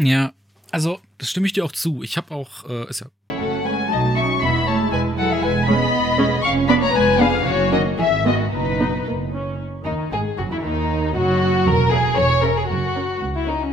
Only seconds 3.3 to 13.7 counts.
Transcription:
3.30 C#5
3.39 F#1 F#3 A3 C#4 A4 F#5
3.64 G#3 A3 C#4 B4 G#5
3.89 B1 F#3 A3 D#4 D#5 A5
4.16 F#3 C#4 D#4 E5 C#6
4.41 E1 G#3 B3 E4 E5 B5
4.66 G#3 A3 E4 C#5 A5
4.92 E1 G#3 B4 G#5
5.17 F#3 G#3 E4 A4 F#5
5.30 E3 G#4 E5
5.42 E1 G#3 B4 G#5
5.66 G#3 B3 C#4 D#5 B5
5.94 E1
6.19 G#3 C#4
6.42 F1 C#4 F5 C#6
6.69 B3 D4 D5 B5
6.82 A#3 C#5 A#5
6.94 F1 G#3 B4 G#5
7.19 F3 B3 D4 G#4 F5
7.45 F#1 C#3 F#4 C#5
7.72 D#3 A#3 C#4 F#4 D#5
7.98 G#1 E3 G#4 E5
8.25 D#3 G#3 B3 F#4 D#5
8.52 F#1 B2 D#4 B4
8.80 B3 D#4
9.07 F#1 A#3
9.33 C#4
9.85 D#2 D#3 D#4
10.12 G#1 G#2 G#3 G#4
10.37 F#1 F#2 F#3 F#4
10.50 E2 E3 E4
10.63 D#2 D#3 D#4
11.15 F#1 F#2 F#3 F#4
11.66 E1 E2 A#4
11.91 C#4 G#4 E5
12.17 E1 E2 C#5
12.42 C#4 G#4 A#4 E5
12.57 G#4
12.68 F#1 F#2 F#4
12.95 C#4 A#4 C#5
13.21 C#2
13.35 E4
13.48 C#4 D#4 A#4 C#5
13.62 C#4

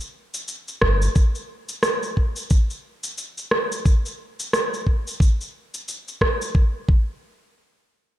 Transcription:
0.00 shaker
0.34 shaker
0.48 shaker
0.68 shaker
0.82 G1, kick, cross-stick
1.02 shaker
1.16 kick, shaker
1.35 shaker
1.69 shaker
1.83 cross-stick, shaker
2.03 shaker
2.17 kick
2.36 shaker
2.50 kick, shaker
2.70 shaker
3.03 shaker
3.18 shaker
3.38 shaker
3.51 cross-stick
3.72 shaker
3.86 kick, shaker
4.06 shaker
4.40 shaker
4.53 cross-stick, shaker
4.74 shaker
4.87 kick
5.07 shaker
5.20 kick, shaker
5.41 shaker
5.74 shaker
5.88 shaker
6.08 shaker
6.21 kick, cross-stick
6.42 shaker
6.55 kick
6.89 kick

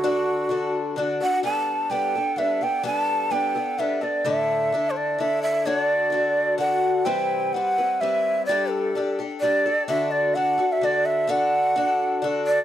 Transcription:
Already playing: F#4
0.04 D3 D4 F#4 A4
0.49 D3 D4 F#4 A4
0.96 D3 D4 F#4 A4
1.21 D4 F#4 A4 F#5
1.43 G3 B3 D4 A4 A5
1.90 G3 B3 D4 A4 G5
2.16 B3 D4 A4
2.36 G3 B3 D4 A4 E5
2.61 B3 D4 A4 G5
2.83 G3 B3 D4 A4 A5
3.30 G3 B3 D4 A4 G5
3.55 B3 D4 A4
3.78 G3 B3 D4 A4 E5
4.01 B3 D4 A4 D5
4.24 A2 D3 D4 E4 A4 E5
4.72 D3 D4 E4 A4
4.90 C5
4.97 D5
5.19 D3 D4 E4 A4 E5
5.43 E5
5.66 D3 D4 F#4 A4 C#5
5.81 D5
6.10 D3 D4 F#4 A4
6.58 D3 D4 F#4 A4 F#5
7.05 C3 E3 G3 C4 E4 B4 G5
7.53 G3 C4 E4 B4 F#5
7.78 G3 C4 E4 B4
8.01 G3 C4 E4 B4 E5
8.46 G3 D4 G4 D5
8.51 A4
8.70 A4
8.95 G3 D4 G4 A4
9.19 D4 G4 A4
9.40 G3 D4 G4 D5
9.45 A4
9.66 D4 G4 A4
9.88 D3 D4 F#4 A4 E5
10.11 D5
10.34 D3 D4 F#4 A4 F#5
10.58 D4 F#4 A4
10.72 E5
10.81 D3 D4 F#4 A4 D5
11.06 E5
11.27 D3 D4 F#4 A4 F#5
11.76 D3 D4 F#4 A4
12.22 D3 D4 F#4 A4
12.47 D5

